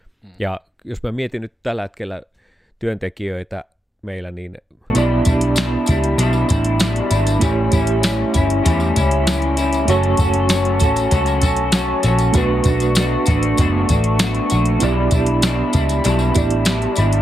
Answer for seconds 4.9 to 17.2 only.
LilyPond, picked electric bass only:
\new Staff \with { instrumentName = "Picked electric bass" } { \clef bass \time 4/4 \key e \dorian \tempo 4 = 97 b,,8 b,,4 cis,8 b,,8 a,,4 gis,,8 | a,,8 a,,4 g,,8 e,8 cis,4. | fis,,8 fis,,4 a,,8 cis,8 b,,4 ais,,8 | b,,8 b,,4 a,,8 fis,,8 a,,4 ais,,8 |
b,,8 b,,4 cis,8 b,,8 a,,4 gis,,8 | }